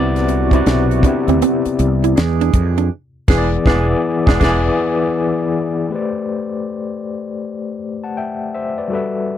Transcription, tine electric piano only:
0, 0, Header, 1, 2, 480
1, 0, Start_track
1, 0, Tempo, 750000
1, 1860, Time_signature, 4, 2, 24, 8
1, 6001, End_track
2, 0, Start_track
2, 0, Title_t, "Tine electric piano"
2, 0, Program_c, 0, 4
2, 0, Note_on_c, 0, 48, 108
2, 0, Note_on_c, 0, 59, 98
2, 0, Note_on_c, 0, 64, 97
2, 0, Note_on_c, 0, 74, 127
2, 60, Control_c, 0, 64, 127
2, 228, Note_off_c, 0, 48, 0
2, 232, Note_off_c, 0, 59, 0
2, 234, Note_off_c, 0, 64, 0
2, 239, Note_off_c, 0, 74, 0
2, 334, Note_on_c, 0, 48, 87
2, 341, Note_on_c, 0, 59, 74
2, 348, Note_on_c, 0, 64, 78
2, 356, Note_on_c, 0, 74, 89
2, 601, Note_off_c, 0, 48, 0
2, 605, Note_off_c, 0, 59, 0
2, 608, Note_off_c, 0, 64, 0
2, 612, Note_off_c, 0, 74, 0
2, 662, Note_on_c, 0, 48, 76
2, 670, Note_on_c, 0, 59, 70
2, 678, Note_on_c, 0, 64, 77
2, 684, Note_on_c, 0, 67, 82
2, 1381, Note_off_c, 0, 48, 0
2, 1385, Note_off_c, 0, 59, 0
2, 1389, Note_off_c, 0, 64, 0
2, 1390, Control_c, 0, 64, 0
2, 1392, Note_off_c, 0, 67, 0
2, 1501, Control_c, 0, 64, 127
2, 2099, Note_on_c, 0, 52, 98
2, 2104, Note_on_c, 0, 59, 85
2, 2114, Note_on_c, 0, 68, 85
2, 2162, Note_on_c, 0, 74, 101
2, 2274, Note_off_c, 0, 52, 0
2, 2277, Note_off_c, 0, 59, 0
2, 2283, Note_off_c, 0, 68, 0
2, 2310, Note_off_c, 0, 74, 0
2, 2342, Note_on_c, 0, 52, 101
2, 2348, Note_on_c, 0, 59, 103
2, 2364, Note_on_c, 0, 74, 97
2, 2398, Note_on_c, 0, 68, 92
2, 2516, Note_off_c, 0, 52, 0
2, 2519, Note_off_c, 0, 59, 0
2, 2528, Note_off_c, 0, 74, 0
2, 2548, Note_off_c, 0, 68, 0
2, 2730, Note_on_c, 0, 52, 98
2, 2738, Note_on_c, 0, 59, 94
2, 2753, Note_on_c, 0, 74, 87
2, 2787, Note_on_c, 0, 68, 87
2, 2806, Note_off_c, 0, 52, 0
2, 2810, Note_off_c, 0, 59, 0
2, 2819, Note_off_c, 0, 74, 0
2, 2822, Note_on_c, 0, 52, 95
2, 2830, Note_on_c, 0, 59, 85
2, 2839, Note_off_c, 0, 68, 0
2, 2843, Note_on_c, 0, 74, 103
2, 2878, Note_on_c, 0, 68, 101
2, 2996, Note_off_c, 0, 52, 0
2, 3000, Note_off_c, 0, 59, 0
2, 3008, Note_off_c, 0, 74, 0
2, 3028, Note_off_c, 0, 68, 0
2, 3769, Note_on_c, 0, 57, 57
2, 3780, Note_on_c, 0, 67, 53
2, 3787, Control_c, 0, 64, 0
2, 3789, Note_on_c, 0, 71, 60
2, 3800, Note_on_c, 0, 72, 54
2, 3811, Note_on_c, 0, 74, 64
2, 3911, Control_c, 0, 64, 127
2, 4961, Note_off_c, 0, 71, 0
2, 4966, Note_off_c, 0, 72, 0
2, 4972, Note_off_c, 0, 74, 0
2, 5143, Note_on_c, 0, 81, 51
2, 5147, Note_on_c, 0, 78, 44
2, 5222, Note_off_c, 0, 81, 0
2, 5224, Note_off_c, 0, 78, 0
2, 5230, Note_on_c, 0, 79, 58
2, 5234, Note_on_c, 0, 76, 44
2, 5454, Note_off_c, 0, 79, 0
2, 5456, Note_off_c, 0, 76, 0
2, 5468, Note_on_c, 0, 76, 59
2, 5472, Note_on_c, 0, 72, 51
2, 5609, Note_off_c, 0, 76, 0
2, 5611, Note_off_c, 0, 72, 0
2, 5618, Note_on_c, 0, 74, 53
2, 5622, Note_on_c, 0, 71, 46
2, 5669, Note_off_c, 0, 57, 0
2, 5675, Note_off_c, 0, 67, 0
2, 5683, Note_on_c, 0, 55, 57
2, 5696, Note_on_c, 0, 66, 60
2, 5706, Note_on_c, 0, 69, 58
2, 5708, Control_c, 0, 64, 0
2, 5710, Note_off_c, 0, 71, 0
2, 5718, Note_on_c, 0, 71, 56
2, 5727, Note_on_c, 0, 76, 65
2, 5833, Control_c, 0, 64, 127
2, 5844, Note_off_c, 0, 74, 0
2, 6001, Note_off_c, 0, 55, 0
2, 6001, Note_off_c, 0, 66, 0
2, 6001, Note_off_c, 0, 69, 0
2, 6001, Note_off_c, 0, 71, 0
2, 6001, Note_off_c, 0, 76, 0
2, 6001, End_track
0, 0, End_of_file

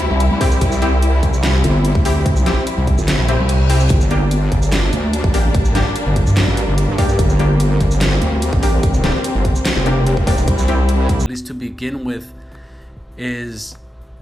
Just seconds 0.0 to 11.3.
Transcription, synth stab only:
0, 0, Header, 1, 2, 480
1, 0, Start_track
1, 0, Tempo, 410959
1, 717, Time_signature, 4, 2, 24, 8
1, 13152, End_track
2, 0, Start_track
2, 0, Title_t, "Synth stab"
2, 0, Program_c, 0, 62
2, 476, Note_on_c, 0, 60, 75
2, 476, Note_on_c, 0, 64, 70
2, 476, Note_on_c, 0, 67, 88
2, 929, Note_off_c, 0, 60, 0
2, 929, Note_off_c, 0, 64, 0
2, 929, Note_off_c, 0, 67, 0
2, 956, Note_on_c, 0, 60, 87
2, 956, Note_on_c, 0, 64, 78
2, 956, Note_on_c, 0, 67, 90
2, 1032, Note_off_c, 0, 60, 0
2, 1032, Note_off_c, 0, 64, 0
2, 1032, Note_off_c, 0, 67, 0
2, 2397, Note_on_c, 0, 60, 76
2, 2397, Note_on_c, 0, 64, 75
2, 2397, Note_on_c, 0, 67, 85
2, 2849, Note_off_c, 0, 60, 0
2, 2849, Note_off_c, 0, 64, 0
2, 2849, Note_off_c, 0, 67, 0
2, 2877, Note_on_c, 0, 60, 87
2, 2877, Note_on_c, 0, 64, 73
2, 2877, Note_on_c, 0, 67, 88
2, 2952, Note_off_c, 0, 67, 0
2, 2953, Note_off_c, 0, 60, 0
2, 2953, Note_off_c, 0, 64, 0
2, 3837, Note_on_c, 0, 60, 83
2, 3837, Note_on_c, 0, 64, 72
2, 3837, Note_on_c, 0, 67, 89
2, 3958, Note_off_c, 0, 60, 0
2, 3958, Note_off_c, 0, 64, 0
2, 3958, Note_off_c, 0, 67, 0
2, 4316, Note_on_c, 0, 67, 84
2, 4317, Note_on_c, 0, 60, 77
2, 4317, Note_on_c, 0, 64, 68
2, 4437, Note_off_c, 0, 64, 0
2, 4437, Note_off_c, 0, 67, 0
2, 4438, Note_off_c, 0, 60, 0
2, 4797, Note_on_c, 0, 58, 79
2, 4797, Note_on_c, 0, 62, 76
2, 4797, Note_on_c, 0, 67, 90
2, 4872, Note_off_c, 0, 58, 0
2, 4872, Note_off_c, 0, 67, 0
2, 4873, Note_off_c, 0, 62, 0
2, 6237, Note_on_c, 0, 58, 78
2, 6237, Note_on_c, 0, 62, 72
2, 6237, Note_on_c, 0, 67, 84
2, 6689, Note_off_c, 0, 58, 0
2, 6689, Note_off_c, 0, 62, 0
2, 6689, Note_off_c, 0, 67, 0
2, 6717, Note_on_c, 0, 58, 87
2, 6717, Note_on_c, 0, 62, 77
2, 6717, Note_on_c, 0, 67, 93
2, 6792, Note_off_c, 0, 62, 0
2, 6793, Note_off_c, 0, 58, 0
2, 6793, Note_off_c, 0, 67, 0
2, 8157, Note_on_c, 0, 58, 77
2, 8157, Note_on_c, 0, 62, 73
2, 8157, Note_on_c, 0, 67, 85
2, 8609, Note_off_c, 0, 58, 0
2, 8609, Note_off_c, 0, 62, 0
2, 8609, Note_off_c, 0, 67, 0
2, 8637, Note_on_c, 0, 58, 84
2, 8637, Note_on_c, 0, 62, 76
2, 8637, Note_on_c, 0, 67, 92
2, 8712, Note_off_c, 0, 58, 0
2, 8712, Note_off_c, 0, 62, 0
2, 8712, Note_off_c, 0, 67, 0
2, 10077, Note_on_c, 0, 58, 78
2, 10077, Note_on_c, 0, 62, 74
2, 10077, Note_on_c, 0, 67, 85
2, 10529, Note_off_c, 0, 58, 0
2, 10529, Note_off_c, 0, 62, 0
2, 10529, Note_off_c, 0, 67, 0
2, 10557, Note_on_c, 0, 58, 87
2, 10557, Note_on_c, 0, 62, 78
2, 10557, Note_on_c, 0, 67, 94
2, 10633, Note_off_c, 0, 58, 0
2, 10633, Note_off_c, 0, 62, 0
2, 10633, Note_off_c, 0, 67, 0
2, 11517, Note_on_c, 0, 58, 83
2, 11517, Note_on_c, 0, 62, 74
2, 11517, Note_on_c, 0, 67, 86
2, 11638, Note_off_c, 0, 58, 0
2, 11638, Note_off_c, 0, 62, 0
2, 11638, Note_off_c, 0, 67, 0
2, 11997, Note_on_c, 0, 58, 78
2, 11997, Note_on_c, 0, 62, 71
2, 11997, Note_on_c, 0, 67, 85
2, 12118, Note_off_c, 0, 58, 0
2, 12118, Note_off_c, 0, 62, 0
2, 12118, Note_off_c, 0, 67, 0
2, 12477, Note_on_c, 0, 60, 81
2, 12477, Note_on_c, 0, 64, 73
2, 12477, Note_on_c, 0, 67, 97
2, 12552, Note_off_c, 0, 60, 0
2, 12552, Note_off_c, 0, 67, 0
2, 12553, Note_off_c, 0, 64, 0
2, 13152, End_track
0, 0, End_of_file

